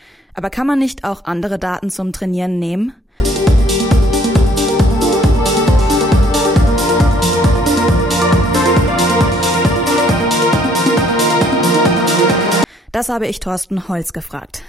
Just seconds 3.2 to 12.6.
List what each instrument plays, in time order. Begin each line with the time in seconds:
Already playing: string section D3 G3 A#3 G4
3.25 synth pluck D4, supersaw synth G4, open hi-hat, shaker
3.36 synth pluck G4, supersaw synth G4, closed hi-hat, shaker
3.47 synth pluck D4, supersaw synth A#4 D5, kick, closed hi-hat, shaker
3.58 synth pluck A#3, supersaw synth G4, closed hi-hat, shaker
3.69 synth pluck G3, supersaw synth G4, open hi-hat, shaker
3.80 synth pluck A#3, supersaw synth G4, closed hi-hat, shaker
3.91 synth pluck A#3, supersaw synth G4 A#4, kick, closed hi-hat, shaker
4.02 synth pluck G4, supersaw synth G4, closed hi-hat, shaker
4.13 synth pluck D4, supersaw synth G4, open hi-hat, shaker
4.24 synth pluck A#3, supersaw synth G4, closed hi-hat, shaker
4.35 synth pluck G3, supersaw synth G4 A#4, kick, closed hi-hat, shaker
4.46 synth pluck A#3, supersaw synth G4, closed hi-hat, shaker
4.57 synth pluck D4, supersaw synth G4, open hi-hat, shaker
4.68 synth pluck G4, supersaw synth G4 A#4, closed hi-hat, shaker
4.79 synth pluck G3, supersaw synth G4, string section A4, kick, closed hi-hat, shaker
4.90 synth pluck A#3, supersaw synth G4, closed hi-hat, shaker
5.01 synth pluck D4, supersaw synth F4 A4, open hi-hat, shaker
5.13 supersaw synth G4, synth pluck G4, closed hi-hat, shaker
5.24 synth pluck D4, supersaw synth G4, kick, closed hi-hat, shaker
5.35 synth pluck A#3, supersaw synth A#4 D5, closed hi-hat, shaker
5.46 synth pluck G3, supersaw synth G4, open hi-hat, shaker
5.57 synth pluck A#3, supersaw synth G4, closed hi-hat, shaker
5.67 synth pluck A#3, supersaw synth A4 C5, kick, closed hi-hat, shaker
5.79 supersaw synth G4, synth pluck G4, open hi-hat, shaker
5.90 synth pluck D4, supersaw synth G4, open hi-hat, shaker
6.01 synth pluck A#3, supersaw synth G4, closed hi-hat, shaker
6.12 synth pluck G3, supersaw synth A#4 D5, kick, closed hi-hat, shaker
6.23 synth pluck A#3, supersaw synth G4, closed hi-hat, shaker
6.34 synth pluck D4, supersaw synth A#4 D5, open hi-hat, shaker
6.45 supersaw synth G4, synth pluck G4, closed hi-hat, shaker
6.56 string section F2 F3 F4, synth pluck F3, supersaw synth D5 F5, kick, closed hi-hat, shaker
6.67 synth pluck A#3, supersaw synth A#4, closed hi-hat, shaker
6.78 synth pluck D4, supersaw synth A#4, open hi-hat, shaker
6.89 synth pluck F4, supersaw synth A#4, closed hi-hat, shaker
7.00 synth pluck D4, supersaw synth D5 F5, kick, closed hi-hat, shaker
7.11 synth pluck A#3, supersaw synth A#4, closed hi-hat, shaker
7.22 synth pluck F3, supersaw synth A#4, open hi-hat, shaker
7.33 synth pluck A#3, supersaw synth A#4, closed hi-hat, shaker
7.44 synth pluck A#3, supersaw synth A#4 D5, kick, closed hi-hat, shaker
7.55 synth pluck F4, supersaw synth A#4, closed hi-hat, shaker
7.66 synth pluck D4, supersaw synth A#4, open hi-hat, shaker
7.77 synth pluck A#3, supersaw synth A#4, closed hi-hat, shaker
7.88 synth pluck F3, supersaw synth A#4 D5, kick, closed hi-hat, shaker
7.99 synth pluck A#3, supersaw synth A#4, closed hi-hat, shaker
8.10 synth pluck D4, supersaw synth A#4, open hi-hat, shaker
8.21 synth pluck F4, supersaw synth A#4 D5, closed hi-hat, shaker
8.32 synth pluck F3, string section C4, supersaw synth A#4, kick, closed hi-hat, shaker
8.44 synth pluck A#3, supersaw synth A#4, closed hi-hat, shaker
8.54 synth pluck D4, supersaw synth A4 C5, open hi-hat, shaker
8.65 synth pluck F4, supersaw synth A#4, closed hi-hat, shaker
8.76 synth pluck D4, supersaw synth A#4, kick, closed hi-hat, shaker
8.87 synth pluck A#3, supersaw synth D5 F5, closed hi-hat, shaker
8.99 synth pluck F3, supersaw synth A#4, open hi-hat, shaker
9.10 synth pluck A#3, supersaw synth A#4, closed hi-hat, shaker
9.21 synth pluck A#3, supersaw synth A#4 D5, kick, closed hi-hat, shaker
9.32 synth pluck F4, supersaw synth A#4, open hi-hat, shaker
9.43 synth pluck F4, supersaw synth A#4, open hi-hat, shaker
9.54 synth pluck F3, supersaw synth A#4, closed hi-hat, shaker
9.65 synth pluck A#4, supersaw synth A#4 D5, kick, closed hi-hat, shaker
9.76 synth pluck F4, supersaw synth A#4, closed hi-hat, shaker
9.86 synth pluck D4, supersaw synth D4 A#4, open hi-hat, shaker
9.98 supersaw synth A#4, synth pluck D5, closed hi-hat, shaker
10.09 string section D#3 F3 A#3, synth pluck F3, supersaw synth D#5 G5, kick, closed hi-hat, riser, shaker
10.20 synth pluck A#3, supersaw synth A#4, closed hi-hat, shaker
10.31 synth pluck D#4, supersaw synth A#4, open hi-hat, shaker
10.42 synth pluck F4, supersaw synth A#4, closed hi-hat, shaker
10.53 synth pluck D#4, supersaw synth D#5 G5, kick, closed hi-hat, shaker
10.64 synth pluck A#3, supersaw synth A#4, closed hi-hat, high conga, shaker
10.75 synth pluck F3, supersaw synth A#4, open hi-hat, shaker
10.86 synth pluck D#4, supersaw synth A#4, closed hi-hat, high conga, shaker
10.97 synth pluck F3, supersaw synth D#5 G5, kick, closed hi-hat, shaker
11.08 synth pluck A#3, supersaw synth A#4, closed hi-hat, shaker
11.19 synth pluck D#4, supersaw synth A#4, open hi-hat, shaker
11.30 synth pluck F4, supersaw synth A#4, closed hi-hat, shaker
11.41 synth pluck D#4, supersaw synth D#5 G5, kick, closed hi-hat, shaker
11.52 synth pluck A#3, supersaw synth A#4, closed hi-hat, high conga, shaker
11.63 synth pluck F3, supersaw synth A#4, open hi-hat, shaker
11.74 synth pluck D#4, supersaw synth A#4, closed hi-hat, shaker
11.85 synth pluck F3, supersaw synth D#5 G5, kick, closed hi-hat, shaker
11.97 synth pluck A#3, supersaw synth A#4, closed hi-hat, shaker
12.07 synth pluck D#4, supersaw synth A#4, open hi-hat, shaker
12.19 synth pluck F4, supersaw synth A#4, closed hi-hat, shaker
12.29 synth pluck D#4, supersaw synth D#5 G5, kick, closed hi-hat, shaker
12.41 synth pluck A#3, supersaw synth A#4, closed hi-hat, shaker
12.52 synth pluck F3, supersaw synth A#4, open hi-hat, shaker